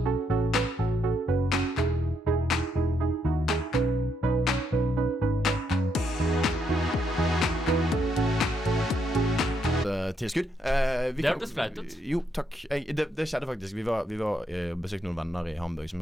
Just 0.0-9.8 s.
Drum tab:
CC |--------|--------|--------|x-------|
HH |--------|--------|--------|--------|
CP |--x---xx|--x---xx|--x---xx|--x---xx|
SD |--o---o-|--o---o-|--o---o-|--o---o-|
BD |--------|--------|--------|o-o-o-o-|

CC |--------|
HH |xxxxxxxx|
CP |--x---xx|
SD |--o---o-|
BD |o-o-o-o-|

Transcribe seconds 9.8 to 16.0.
uh, tilskudd. Uh, vi Det hørtes flaut ut. Jo, takk. Jeg, det, det skjedde faktisk. Vi var, vi var uh, besøkte noen venner i Hamburg som